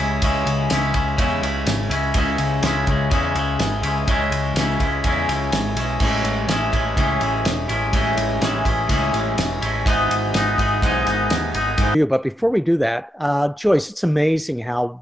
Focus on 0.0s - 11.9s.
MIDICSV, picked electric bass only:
0, 0, Header, 1, 2, 480
1, 0, Start_track
1, 0, Tempo, 481928
1, 224, Time_signature, 4, 2, 24, 8
1, 11898, End_track
2, 0, Start_track
2, 0, Title_t, "Picked electric bass"
2, 0, Program_c, 0, 34
2, 0, Note_on_c, 0, 37, 87
2, 188, Note_off_c, 0, 37, 0
2, 221, Note_on_c, 0, 37, 91
2, 431, Note_off_c, 0, 37, 0
2, 455, Note_on_c, 0, 37, 87
2, 668, Note_off_c, 0, 37, 0
2, 706, Note_on_c, 0, 37, 85
2, 914, Note_off_c, 0, 37, 0
2, 936, Note_on_c, 0, 37, 94
2, 1149, Note_off_c, 0, 37, 0
2, 1174, Note_on_c, 0, 40, 92
2, 1387, Note_off_c, 0, 40, 0
2, 1418, Note_on_c, 0, 37, 77
2, 1629, Note_off_c, 0, 37, 0
2, 1653, Note_on_c, 0, 32, 94
2, 1866, Note_off_c, 0, 32, 0
2, 1888, Note_on_c, 0, 37, 96
2, 2104, Note_off_c, 0, 37, 0
2, 2141, Note_on_c, 0, 37, 102
2, 2351, Note_off_c, 0, 37, 0
2, 2375, Note_on_c, 0, 37, 86
2, 2588, Note_off_c, 0, 37, 0
2, 2613, Note_on_c, 0, 37, 97
2, 2826, Note_off_c, 0, 37, 0
2, 2863, Note_on_c, 0, 37, 96
2, 3072, Note_off_c, 0, 37, 0
2, 3098, Note_on_c, 0, 40, 100
2, 3309, Note_off_c, 0, 40, 0
2, 3337, Note_on_c, 0, 37, 88
2, 3549, Note_off_c, 0, 37, 0
2, 3574, Note_on_c, 0, 32, 92
2, 3787, Note_off_c, 0, 32, 0
2, 3805, Note_on_c, 0, 37, 100
2, 4022, Note_off_c, 0, 37, 0
2, 4057, Note_on_c, 0, 37, 95
2, 4268, Note_off_c, 0, 37, 0
2, 4288, Note_on_c, 0, 37, 92
2, 4503, Note_off_c, 0, 37, 0
2, 4524, Note_on_c, 0, 37, 87
2, 4741, Note_off_c, 0, 37, 0
2, 4774, Note_on_c, 0, 37, 85
2, 4987, Note_off_c, 0, 37, 0
2, 5020, Note_on_c, 0, 40, 93
2, 5230, Note_off_c, 0, 40, 0
2, 5257, Note_on_c, 0, 37, 82
2, 5469, Note_off_c, 0, 37, 0
2, 5501, Note_on_c, 0, 32, 96
2, 5711, Note_off_c, 0, 32, 0
2, 5732, Note_on_c, 0, 35, 88
2, 5946, Note_off_c, 0, 35, 0
2, 5976, Note_on_c, 0, 33, 98
2, 6188, Note_off_c, 0, 33, 0
2, 6211, Note_on_c, 0, 33, 83
2, 6425, Note_off_c, 0, 33, 0
2, 6449, Note_on_c, 0, 33, 85
2, 6664, Note_off_c, 0, 33, 0
2, 6700, Note_on_c, 0, 33, 96
2, 6910, Note_off_c, 0, 33, 0
2, 6935, Note_on_c, 0, 37, 92
2, 7147, Note_off_c, 0, 37, 0
2, 7180, Note_on_c, 0, 33, 83
2, 7390, Note_off_c, 0, 33, 0
2, 7419, Note_on_c, 0, 28, 93
2, 7629, Note_off_c, 0, 28, 0
2, 7659, Note_on_c, 0, 33, 100
2, 7869, Note_off_c, 0, 33, 0
2, 7900, Note_on_c, 0, 33, 96
2, 8109, Note_off_c, 0, 33, 0
2, 8134, Note_on_c, 0, 33, 96
2, 8346, Note_off_c, 0, 33, 0
2, 8374, Note_on_c, 0, 33, 86
2, 8586, Note_off_c, 0, 33, 0
2, 8616, Note_on_c, 0, 33, 97
2, 8827, Note_off_c, 0, 33, 0
2, 8853, Note_on_c, 0, 37, 89
2, 9065, Note_off_c, 0, 37, 0
2, 9095, Note_on_c, 0, 33, 83
2, 9306, Note_off_c, 0, 33, 0
2, 9339, Note_on_c, 0, 28, 93
2, 9548, Note_off_c, 0, 28, 0
2, 9576, Note_on_c, 0, 33, 97
2, 9787, Note_off_c, 0, 33, 0
2, 9822, Note_on_c, 0, 32, 108
2, 10030, Note_off_c, 0, 32, 0
2, 10057, Note_on_c, 0, 32, 84
2, 10267, Note_off_c, 0, 32, 0
2, 10301, Note_on_c, 0, 32, 89
2, 10509, Note_off_c, 0, 32, 0
2, 10537, Note_on_c, 0, 32, 87
2, 10747, Note_off_c, 0, 32, 0
2, 10781, Note_on_c, 0, 35, 93
2, 10989, Note_off_c, 0, 35, 0
2, 11019, Note_on_c, 0, 32, 85
2, 11228, Note_off_c, 0, 32, 0
2, 11262, Note_on_c, 0, 39, 92
2, 11470, Note_off_c, 0, 39, 0
2, 11497, Note_on_c, 0, 32, 96
2, 11707, Note_off_c, 0, 32, 0
2, 11730, Note_on_c, 0, 32, 106
2, 11898, Note_off_c, 0, 32, 0
2, 11898, End_track
0, 0, End_of_file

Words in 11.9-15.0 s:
you, but before we do that, uh, Joyce, it's amazing how